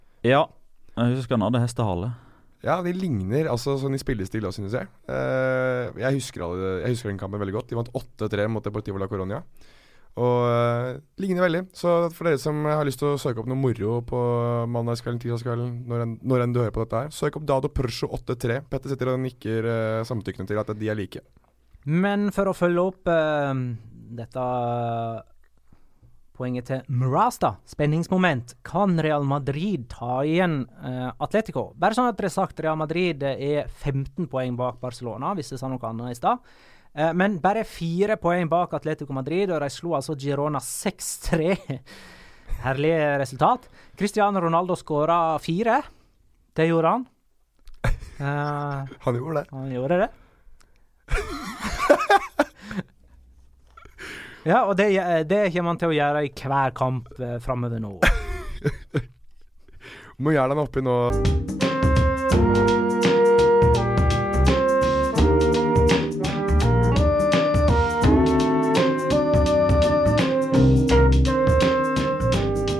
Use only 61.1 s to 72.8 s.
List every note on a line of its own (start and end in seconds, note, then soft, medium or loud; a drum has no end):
61.10 61.92 D#3 medium
61.10 61.36 G3 medium
61.10 61.92 C4 medium
61.10 61.93 D4 medium
61.10 61.37 G4 medium
61.10 61.93 A#4 medium
61.10 high conga soft
61.10 shaker soft
61.25 kick loud
61.25 closed hi-hat medium
61.25 low conga medium
61.25 shaker soft
61.48 high conga medium
61.48 shaker soft
61.60 62.28 C4 medium
61.60 62.29 C5 loud
61.60 snare medium
61.60 closed hi-hat medium
61.60 shaker medium
61.83 kick medium
61.83 high conga medium
61.83 shaker soft
61.96 kick medium
61.96 closed hi-hat medium
61.96 low conga medium
61.96 shaker soft
62.17 shaker soft
62.29 62.61 G1 loud
62.29 65.13 G3 medium
62.29 65.13 A#3 medium
62.29 63.00 A#3 medium
62.29 65.14 F4 medium
62.29 kick loud
62.29 closed hi-hat medium
62.29 shaker medium
62.33 63.00 A#4 loud
62.33 65.15 A#4 medium
62.55 closed hi-hat soft
62.55 shaker soft
62.67 closed hi-hat medium
62.67 shaker soft
62.90 shaker soft
63.01 63.77 A#3 medium
63.01 63.79 A#4 loud
63.01 snare loud
63.01 closed hi-hat medium
63.01 shaker medium
63.25 shaker soft
63.38 closed hi-hat medium
63.38 high conga medium
63.38 low conga medium
63.38 shaker medium
63.62 64.20 A#1 medium
63.62 kick medium
63.62 shaker soft
63.74 64.48 G3 medium
63.74 64.50 G4 loud
63.74 closed hi-hat medium
63.74 shaker medium
63.98 kick loud
63.98 high conga soft
63.98 shaker soft
64.10 closed hi-hat medium
64.10 low conga medium
64.10 shaker medium
64.33 64.44 C2 medium
64.33 high conga medium
64.33 shaker medium
64.45 65.12 C4 medium
64.45 65.12 C5 loud
64.45 snare medium
64.45 closed hi-hat medium
64.45 shaker medium
64.68 shaker medium
64.81 65.01 D2 medium
64.81 open hi-hat soft
64.81 low conga medium
64.81 shaker soft
65.03 shaker soft
65.12 67.98 D#3 medium
65.12 65.19 A3 medium
65.12 65.21 A4 medium
65.12 shaker medium
65.17 65.47 D#2 loud
65.17 67.99 A#3 medium
65.17 65.53 A#3 medium
65.17 68.00 D4 medium
65.17 68.00 G4 medium
65.17 65.54 A#4 loud
65.17 closed hi-hat medium
65.40 closed hi-hat soft
65.40 shaker soft
65.52 65.97 A#3 medium
65.52 65.98 A#4 medium
65.52 closed hi-hat medium
65.52 shaker soft
65.76 kick medium
65.76 shaker soft
65.87 snare loud
65.87 closed hi-hat loud
65.87 shaker medium
66.11 shaker soft
66.19 66.27 F#3 medium
66.19 66.28 F#4 medium
66.24 66.64 G3 medium
66.24 66.64 G4 medium
66.24 snare soft
66.24 closed hi-hat medium
66.24 high conga soft
66.24 low conga medium
66.24 shaker medium
66.48 66.59 D2 medium
66.48 shaker soft
66.60 66.90 A#1 loud
66.60 66.91 A#3 medium
66.60 66.92 A#4 medium
66.60 closed hi-hat medium
66.60 shaker medium
66.83 high conga soft
66.83 shaker soft
66.91 66.99 C#4 medium
66.91 67.00 C#5 medium
66.96 67.70 D4 medium
66.96 67.71 D5 loud
66.96 kick medium
66.96 closed hi-hat medium
66.96 low conga medium
66.96 shaker soft
67.20 high conga medium
67.20 shaker soft
67.32 snare loud
67.32 closed hi-hat medium
67.32 shaker medium
67.54 kick medium
67.54 shaker medium
67.68 68.04 A#3 medium
67.68 68.04 A#4 medium
67.68 kick medium
67.68 open hi-hat medium
67.68 low conga medium
67.68 shaker soft
67.90 shaker soft
68.01 68.32 D2 loud
68.01 70.49 D#3 medium
68.01 68.78 A3 medium
68.01 70.49 C4 medium
68.01 70.50 D4 medium
68.01 68.79 A4 loud
68.01 kick loud
68.01 closed hi-hat medium
68.01 shaker medium
68.05 68.13 D#4 medium
68.12 70.54 F#4 medium
68.26 closed hi-hat medium
68.26 shaker soft
68.39 closed hi-hat medium
68.39 shaker soft
68.63 shaker soft
68.74 69.13 C4 medium
68.74 69.14 C5 medium
68.74 snare loud
68.74 closed hi-hat loud
68.74 shaker medium
68.98 shaker soft
69.10 70.20 D4 medium
69.10 70.22 D5 medium
69.10 closed hi-hat medium
69.10 high conga medium
69.10 low conga medium
69.10 shaker medium
69.34 69.91 F#2 medium
69.34 kick medium
69.34 shaker soft
69.46 closed hi-hat medium
69.46 shaker medium
69.69 kick loud
69.69 high conga soft
69.69 shaker soft
69.82 closed hi-hat medium
69.82 low conga medium
69.82 shaker soft
70.05 70.16 A2 medium
70.05 high conga medium
70.05 shaker soft
70.18 70.65 C4 medium
70.18 70.66 C5 medium
70.18 snare loud
70.18 closed hi-hat medium
70.18 shaker medium
70.42 shaker soft
70.52 70.72 C2 loud
70.52 72.80 D#3 medium
70.52 72.80 C4 medium
70.52 72.80 D4 medium
70.52 72.80 A#4 medium
70.52 open hi-hat soft
70.52 low conga medium
70.52 shaker soft
70.76 shaker soft
70.88 71.19 C2 loud
70.88 71.07 A#3 medium
70.88 71.07 A#4 loud
70.88 closed hi-hat medium
70.88 shaker medium
71.12 closed hi-hat soft
71.12 shaker soft
71.25 72.35 C4 medium
71.25 72.37 C5 loud
71.25 closed hi-hat medium
71.25 shaker soft
71.47 kick medium
71.47 shaker soft
71.60 snare loud
71.60 closed hi-hat loud
71.60 shaker medium
71.84 shaker soft
71.96 snare soft
71.96 closed hi-hat medium
71.96 high conga medium
71.96 low conga medium
71.96 shaker medium
72.20 72.30 A#1 medium
72.20 shaker soft
72.32 72.61 G1 medium
72.32 72.80 G3 medium
72.32 72.80 G4 medium
72.32 snare medium
72.32 closed hi-hat medium
72.32 shaker medium
72.56 high conga soft
72.56 shaker soft
72.68 closed hi-hat medium
72.68 low conga medium
72.68 shaker soft